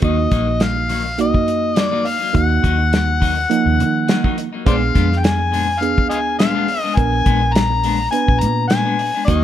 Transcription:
0.02 D#2 D#3 F#3 A#3 D#4 F#4 D#5, kick, closed hi-hat
0.18 muted clean electric guitar stroke
0.31 A#1 D#3 F#3 A#3 D#4, kick, snare, closed hi-hat
0.47 muted clean electric guitar stroke
0.60 F5, muted clean electric guitar stroke, snare, closed hi-hat
0.76 muted clean electric guitar stroke
0.89 D#3 F#3 A#3 D#4, open hi-hat
1.05 muted clean electric guitar stroke
1.18 A#3 D#4 F#4 D#5, closed hi-hat
1.34 F#2, muted clean electric guitar stroke, kick
1.47 muted clean electric guitar stroke, closed hi-hat
1.76 D#3 F#3 A#3 D#4 D5, snare, closed hi-hat
1.92 D#3 F#3 A#3 D#4
2.05 F5, muted clean electric guitar stroke, open hi-hat
2.20 F#3 A#3 D#4
2.33 D#2 A#3 D#4 F#4 F#5, kick, closed hi-hat
2.49 muted clean electric guitar stroke
2.63 D#2 D#3 F#3 A#3 D#4, kick, closed hi-hat
2.79 muted clean electric guitar stroke
2.92 muted clean electric guitar stroke, snare, closed hi-hat
3.08 muted clean electric guitar stroke
3.20 D#3 F#3 A#3 D#4, kick, open hi-hat
3.37 muted clean electric guitar stroke
3.50 F3 A#3 D#4, closed hi-hat
3.66 D#2, muted clean electric guitar stroke
3.79 D#3, muted clean electric guitar stroke, closed hi-hat
4.08 D#3 F#3 A#3 D#4, snare, closed hi-hat
4.24 D#3 F#3 A#3 D#4, kick
4.38 muted clean electric guitar stroke, closed hi-hat
4.53 F#3 A#3 D#4
4.66 A#1 A#2 G#3 B3 D4 G#4 C5 D5 F5, kick, closed hi-hat
4.82 muted clean electric guitar stroke
4.94 F2 A#2 G#3 B3 D4, kick, snare, closed hi-hat
5.10 muted clean electric guitar stroke, snare
5.18 G5
5.23 G#5, muted clean electric guitar stroke, snare, closed hi-hat
5.39 muted clean electric guitar stroke
5.52 A#2 G#3 B3 D4, open hi-hat
5.68 muted clean electric guitar stroke
5.81 B3 D4 G#4 F5, closed hi-hat
5.97 D2, muted clean electric guitar stroke, kick
6.10 D#5 F5 G#5, muted clean electric guitar stroke, closed hi-hat
6.38 A#2 G#3 B3 D4 F5, snare, closed hi-hat
6.55 A#2 G#3 B3 D4
6.68 muted clean electric guitar stroke, open hi-hat
6.81 B3 D4 D#5
6.86 G#3
6.95 A#1 B3 D4 A#4 G#5, kick, closed hi-hat
7.13 muted clean electric guitar stroke
7.26 A#1 A#2 G#3 B3 D4, kick, closed hi-hat
7.42 muted clean electric guitar stroke
7.53 A#5, muted clean electric guitar stroke, snare, closed hi-hat
7.70 muted clean electric guitar stroke
7.83 A#2 G#3 B3 D4, open hi-hat
7.99 muted clean electric guitar stroke
8.11 B3 D4 B4 G#5, closed hi-hat
8.28 A#1, muted clean electric guitar stroke, kick
8.40 A#2 A#5, muted clean electric guitar stroke, closed hi-hat
8.68 A#2 G#3 B3 G#5, snare, closed hi-hat
8.72 D4
8.85 A#2 G#3 B3 D4
8.99 muted clean electric guitar stroke, open hi-hat
9.15 G#3 B3 D4
9.25 D#2 D#3 F#3 A#3 D#4 F#4 D#5, kick, closed hi-hat
9.29 D#4

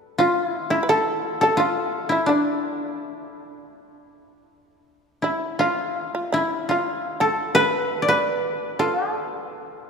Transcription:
Already playing: A4
0.18 F4
0.47 E4
0.70 E4
0.83 B4
0.89 A4
1.41 A4
1.57 F4
2.09 E4
2.26 D4
5.22 E4
5.59 F4
6.00 E4
6.15 F4
6.32 E4
6.69 F4
7.20 A4
7.55 B4
7.88 A4
8.02 D5
8.08 B4
8.79 F4 A4
9.11 A4

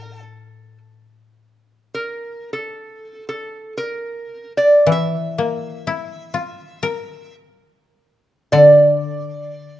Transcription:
Already playing: A2
0.01 A#4
0.14 A4
1.94 A#4
2.53 A4
3.29 A4
3.77 A#4
4.57 D5
4.86 E3
4.92 E5
5.38 A#3
5.87 E4
6.34 F4
6.83 A#4
8.52 D3 D5

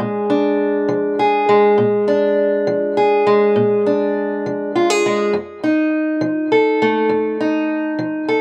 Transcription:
Already playing: G#3 D4 G#4
0.00 A#2
0.30 D4
0.89 F3
1.19 G#4
1.49 G#3
1.78 A#2
2.08 D4
2.67 F3
2.97 G#4
3.27 G#3
3.56 A#2
3.86 D4
4.46 F3
4.76 F4
4.90 G#4
5.06 G#3
5.33 F2
5.64 D#4
6.21 F3
6.52 A4
6.82 A3
7.09 F2
7.40 D#4
7.99 F3
8.29 A4

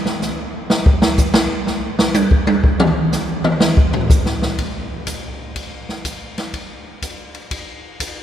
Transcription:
0.06 snare
0.22 snare, hi-hat pedal
0.70 snare
0.86 kick
1.02 snare
1.18 kick, hi-hat pedal
1.34 snare
1.67 snare
1.99 snare
2.14 hi-hat pedal, high tom
2.31 kick
2.47 high tom
2.64 kick
2.80 mid tom
3.12 snare, hi-hat pedal
3.44 mid tom
3.60 snare
3.77 kick
3.93 floor tom
4.10 kick, hi-hat pedal
4.26 snare
4.42 snare
4.58 kick, ride
5.07 kick, hi-hat pedal, ride
5.56 kick, ride
5.89 snare
6.05 kick, hi-hat pedal, ride
6.38 snare, ride
6.53 kick, ride
7.02 kick, hi-hat pedal, ride
7.34 ride
7.51 kick, ride
8.00 kick, hi-hat pedal, ride

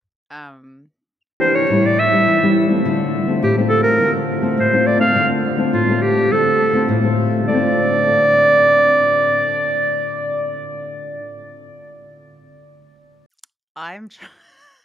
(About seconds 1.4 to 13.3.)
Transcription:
Already playing: E3 A#3 D4 G4
1.41 C5
1.55 C#5
1.70 A2 G3 C#4 E4
1.86 D5
1.99 E5
2.12 G3 C#4 E4
2.28 E3
2.43 G3 C#4 E4
2.70 A3 C4 F4
2.85 D3
3.27 A3 C4 F4
3.43 A2 G4
3.58 A3 C4 F4
3.68 A4
3.83 A#4
4.01 D3 A3 C4 F4
4.42 A3 C4 F4
4.58 A2 C5
4.73 A3 C4 F4
4.87 D5
4.99 A3 C4 F4 F5
5.16 D3 A3 C4 F4
5.58 A3 C4 F4
5.73 A2 F4
5.89 A3 C4 F4
6.02 G4
6.31 D3 A3 C4 F4 A4
6.73 A3 C4 F4
6.88 A2
7.04 A3 C4 F4
7.43 D3
7.48 A3 D5
7.53 C4
7.57 F4

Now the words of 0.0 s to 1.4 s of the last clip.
Um,